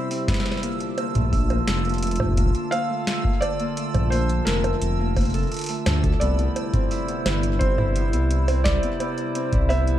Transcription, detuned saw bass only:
1.15 A#1
1.68 F1
3.94 A#1
4.47 F1
4.82 F1
5.86 D2
6.21 C2
7.26 G1
8.13 C2
9.53 C2

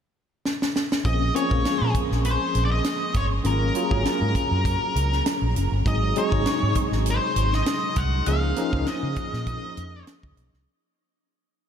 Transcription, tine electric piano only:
1.04 F3 A#3 C4 C#4 G#4
1.35 F3 A#3 C4 C#4 G#4
1.51 F3 G#3 A#3 C#4 G#4
3.44 F#3 A#3 C#4 F4 G#4
3.75 F#3 A#3 C#4 F4 G#4
3.90 F#3 A#3 C4 F4 G#4
3.96 C#4
5.86 F#3 G#3 C4 D#4 G#4
6.16 F#3 G#3 C4 D#4 G#4
6.32 C3 F#3 G#3 D#4 G#4
8.27 F3 A#3 C#4 D#4 G#4
8.57 F3 A#3 C#4 D#4 G#4
8.73 F3 A#3 C#4 D#4 G#4

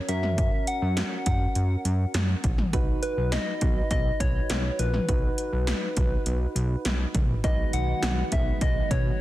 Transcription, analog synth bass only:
0.09 F#2
0.82 F#2
1.26 F#2
1.56 F#2
1.85 F#2
2.14 F#2
2.44 A#1
2.73 B1
3.17 B1
3.62 B1
3.91 B1
4.20 B1
4.50 B1
4.79 A#1
5.09 B1
5.53 B1
5.97 B1
6.26 B1
6.55 B1
6.85 B1
7.15 A#1
7.44 B1
7.73 B1
8.03 B1
8.32 B1
8.61 B1
8.91 B2

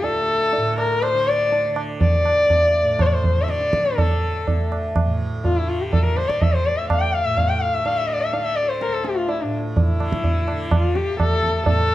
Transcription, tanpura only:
Already playing: A2 D3
0.01 D2
0.57 A2
1.14 D3
1.69 D3
2.25 D2
2.82 A2
3.37 D3
3.92 D3
4.49 D2
5.05 A2
5.60 D3
6.14 D3
6.69 D2
7.24 A2
7.78 D3
8.33 D3
8.88 D2
9.43 A2
9.97 D3
10.51 D3
11.04 D2
11.67 A2

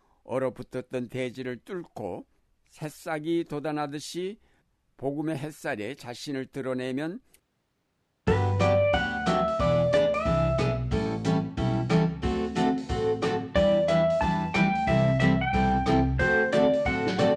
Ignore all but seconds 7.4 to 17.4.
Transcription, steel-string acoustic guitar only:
8.27 D3 F#3 B3 D4 G4
8.59 D3 F#3 B3 D4 G4
8.93 D3 F#3 B3 D4 G4
9.26 D3 F#3 B3 D4 G4
9.59 E3 B3 D4 G#4
9.93 E3 B3 D4 G#4
10.25 E3 B3 D4 G#4
10.58 E3 B3 D4 G#4
10.91 E3 G3 C#4 E4 A4
11.24 E3 G3 C#4 E4 A4
11.57 E3 G3 C#4 E4 A4
11.89 E3 G3 C#4 E4 A4
12.22 D3 A3 C4 F#4 A4
12.55 D3 A3 C4 F#4 A4
12.89 D3 A3 C4 F#4 A4
13.22 D3 A3 C4 F#4 A4
13.55 E3 G3 D4 E4 B4
13.88 E3 G3 D4 E4 B4
14.21 E3 G3 D4 E4 B4
14.55 E3 G3 D4 E4 B4
14.88 C3 E3 G3 C4 E4 A4
15.20 C3 E3 G3 C4 E4 A4
15.53 C3 E3 G3 C4 E4 A4
15.87 C3 E3 G3 C4 E4 A4
16.19 D3 A3 C4 F#4 A4
16.52 D3 A3 C4 F#4 A4
16.85 D3 A3 C4 F#4 A4
17.19 D3 A3 C4 F#4 A4

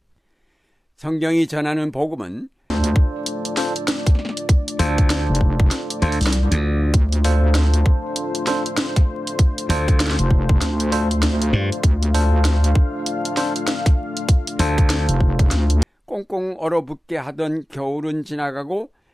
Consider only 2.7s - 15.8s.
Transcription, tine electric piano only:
Already playing: D4 F4 A4 C5
3.57 D4 F4 A4 C5
4.79 D4 F4 A4 C5
6.02 D4 F4 A4 C5
7.25 D4 F4 A4 C5
8.47 D4 F4 A4 C5
9.70 D4 F4 A4 C5
10.92 D4 F4 A4 C5
12.15 D4 F4 A4 C5
13.37 D4 F4 A4 C5
14.60 D4 F4 A4 C5

